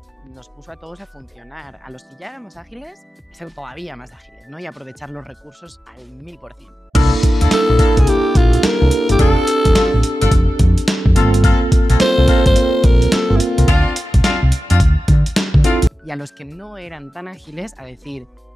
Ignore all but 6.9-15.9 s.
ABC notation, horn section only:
X:1
M:4/4
L:1/16
Q:"Swing 16ths" 1/4=107
K:Cmix
V:1 name="Horn section"
[B,DEA] z2 [B,DEA] z2 [B,DEA] z8 z | [DFA]2 z2 [DFA] z2 [DFA] z6 [B,CFA] z | [B,CFA] z2 [B,CFA] z2 [B,CFA] z8 z | [CDF]2 z2 [CDF] z2 [CDF] z6 [CDF] z |]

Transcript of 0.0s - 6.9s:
nos puso a todos a funcionar. A los que ya éramos ágiles, ser todavía más ágiles, ¿no? Y aprovechar los recursos al mil por cien.